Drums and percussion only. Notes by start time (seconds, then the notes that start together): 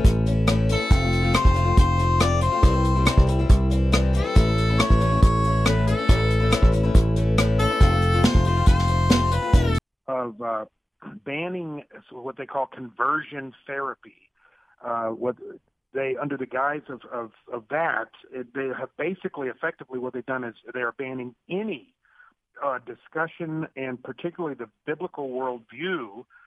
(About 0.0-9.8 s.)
0.05 kick, closed hi-hat
0.27 closed hi-hat
0.47 cross-stick, closed hi-hat
0.69 closed hi-hat
0.91 kick, closed hi-hat
1.13 closed hi-hat
1.34 cross-stick, closed hi-hat
1.45 kick
1.56 closed hi-hat
1.77 kick, closed hi-hat
2.00 closed hi-hat
2.20 cross-stick, closed hi-hat
2.41 closed hi-hat
2.63 kick, closed hi-hat
2.85 closed hi-hat
3.06 cross-stick, closed hi-hat
3.18 kick
3.29 closed hi-hat
3.49 kick, closed hi-hat
3.71 closed hi-hat
3.93 cross-stick, closed hi-hat
4.15 closed hi-hat
4.36 kick, closed hi-hat
4.58 closed hi-hat
4.79 cross-stick, closed hi-hat
4.90 kick
5.01 closed hi-hat
5.23 kick, closed hi-hat
5.44 closed hi-hat
5.65 cross-stick, closed hi-hat
5.87 closed hi-hat
6.09 kick, closed hi-hat
6.31 closed hi-hat
6.52 cross-stick, closed hi-hat
6.63 kick
6.73 closed hi-hat
6.95 kick, closed hi-hat
7.16 closed hi-hat
7.38 cross-stick, closed hi-hat
7.59 closed hi-hat
7.81 kick, closed hi-hat
8.02 closed hi-hat
8.24 snare, closed hi-hat
8.35 kick
8.45 closed hi-hat
8.66 kick, closed hi-hat
8.79 snare
8.88 closed hi-hat
9.10 snare, closed hi-hat
9.32 closed hi-hat
9.54 kick, closed hi-hat
9.75 closed hi-hat